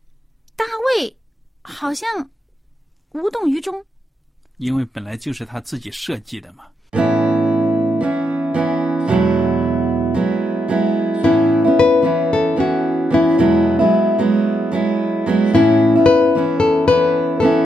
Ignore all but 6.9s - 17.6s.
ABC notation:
X:1
M:4/4
L:1/16
Q:"Swing 16ths" 1/4=112
K:A
V:1 name="Nylon-string guitar"
z16 | z16 | E4 B4 A2 F4 E2- | E2 z12 z2 |
E4 B4 A2 B4 A2 |]
V:2 name="Steel-string acoustic guitar"
[A,,E,B,CE]8 [E,B,CE]4 [E,B,CE]4 | [E,,B,,F,G,B,E]8 [F,G,B,E]4 [F,G,B,E]4 | [A,,E,B,CE]3 [B,CE]3 [E,B,CE]4 [E,B,CE]4 [E,B,CE]2 | [E,,B,,F,G,B,E]3 [F,G,B,E]3 [F,G,B,E]4 [F,G,B,E]4 [F,G,B,E]2 |
[A,,E,B,CE]3 [B,CE]3 [E,B,CE]4 [E,B,CE]4 [E,B,CE]2 |]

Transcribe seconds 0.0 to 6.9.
大卫好像无动于衷，因为本来就是他自己设计的嘛。